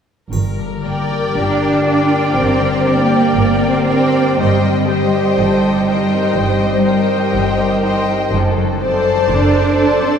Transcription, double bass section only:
0.32 G1
1.37 G1
2.37 G1
3.35 G1
4.38 G1
5.39 G1
6.36 G1
7.34 G1
8.32 F#1
9.29 F#1

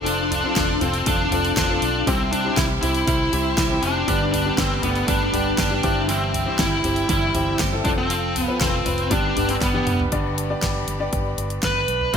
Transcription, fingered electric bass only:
Already playing: F1
0.56 F1
0.82 F1
1.07 F1
1.31 F1
1.57 F1
1.82 B1
2.07 C2
2.57 C2
2.83 C2
3.07 C2
3.33 C2
3.57 C2
3.83 F1
4.08 G1
4.58 G1
4.83 G1
5.08 G1
5.34 G1
5.58 G1
5.84 G1
6.59 G1
6.84 G1
7.09 G1
7.34 G1
7.60 G1
7.85 F1
8.61 F1
8.86 F1
9.11 G1
9.36 G1
9.62 G1
9.87 F1
10.12 G1
10.63 G1
10.88 G1
11.13 G1
11.38 G1
11.63 G1
11.88 B1

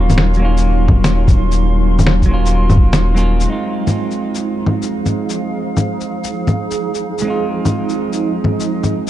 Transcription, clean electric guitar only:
Already playing: F#3 A#3 C#4 F4
0.37 F#3 A#3
0.42 C#4 F4
2.26 F#3 A#3
2.31 C#4 F4
3.15 F#3 A#3 C#4
3.19 F4
3.44 G#3 C4
3.50 D#4 F4
7.22 G#3 C4
7.27 D#4 F4

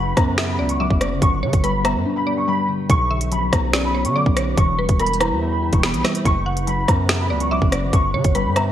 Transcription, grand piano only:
Already playing: B5
0.17 A#5
0.48 B5
0.69 C#6
0.80 D6
1.22 C#6
1.64 B5
1.85 A#5
2.16 B5
2.37 C#6
2.48 B5
2.90 C#6
3.32 B5
3.53 A#5
3.84 B5
4.05 C#6
4.16 D6
4.57 C#6
5.00 B5
5.20 A#5
5.52 B5
5.73 C#6
5.83 B5
6.26 C#6
6.67 B5
6.88 A#5
7.20 B5
7.41 C#6
7.51 D6
7.93 C#6
8.35 B5
8.56 A#5

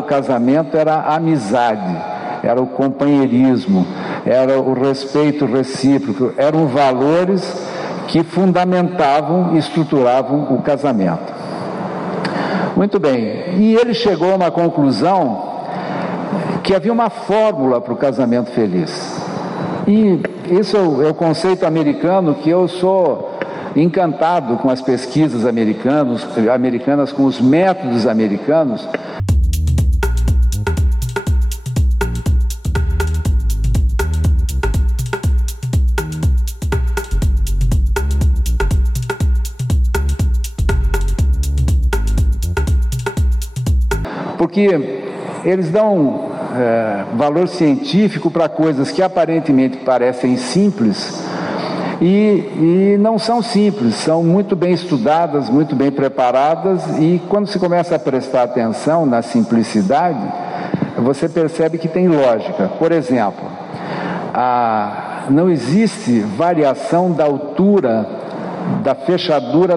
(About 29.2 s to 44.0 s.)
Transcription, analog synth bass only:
29.29 D#2
30.03 A#1
30.53 G#2
30.67 D#2
30.77 D#2
32.01 A#1
32.26 A#1
32.65 D#2
33.25 G#1
34.00 D#2
34.49 C2
34.64 G#1
34.74 G#1
35.98 D#2
36.23 C2
37.11 F#1
37.22 F#1
37.96 C#2
38.46 A#1
38.60 F#1
38.71 F#1
39.94 C#2
40.19 C#2
40.58 F#1
41.19 C#2
41.93 G#1
42.42 F2
42.57 C#2
42.67 C#2
43.92 G#1

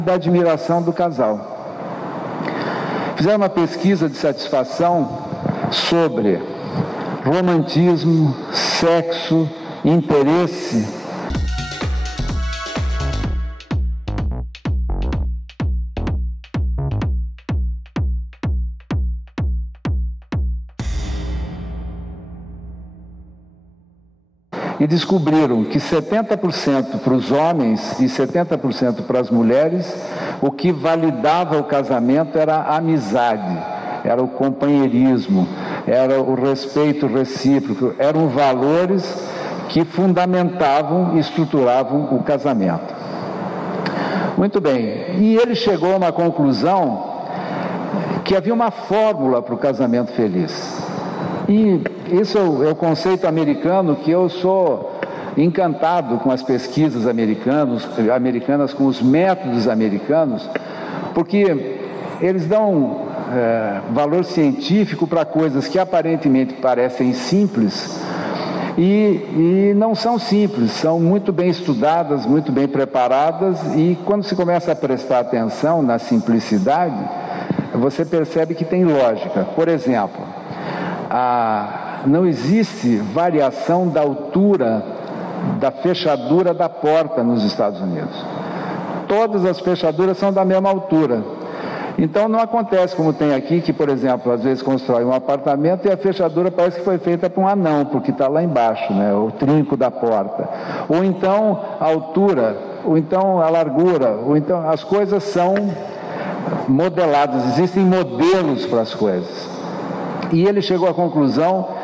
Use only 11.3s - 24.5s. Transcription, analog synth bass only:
11.35 F#1
12.19 E1
13.00 C#2
13.13 G#1
13.24 D#1
14.07 G#1
14.31 B1
14.89 F#1
15.02 C#2
15.13 F#1
15.97 E1
16.78 C#2
16.91 G#1

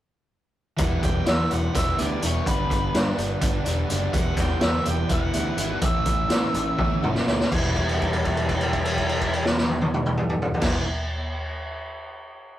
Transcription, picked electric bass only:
0.79 E1
1.03 E1
1.28 E2
1.51 E1
1.75 E1
1.99 D2
2.23 E1
2.46 G1
2.70 G1
2.95 G2
3.18 G1
3.42 G1
3.66 E1
3.90 F#1
4.13 E1
4.37 E1
4.61 E2
4.86 E1
5.10 E1
5.34 D2
5.57 G#1
5.82 A1
6.06 A1
6.30 A2
6.54 A1
6.79 A1
7.03 G1
7.27 D2
7.52 E1
10.62 E1

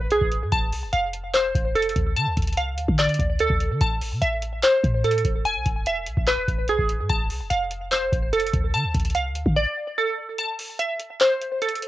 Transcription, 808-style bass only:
Already playing: E1
0.11 B1
0.21 E1
0.42 G#2
0.52 F1
0.73 C2
0.83 F1
0.93 F1
1.34 E1
1.45 F1
1.55 F1
1.96 D2
2.17 D3
2.27 D2
2.37 D2
2.58 C2
2.73 D2
2.88 D3
3.19 D2
3.50 D2
3.71 D3
3.81 A1
4.12 C3
4.22 A1
4.84 A2
5.25 E1
5.56 B1
5.66 E1
6.07 B1
6.17 E1
6.48 E1
6.68 B1
6.79 E1
6.99 G#2
7.10 F1
7.30 C2
7.40 F1
7.51 F1
7.92 E1
8.02 F1
8.12 F1
8.54 D2
8.74 D3
8.84 D2
8.95 D2
9.15 C2
9.31 D2
9.46 D3

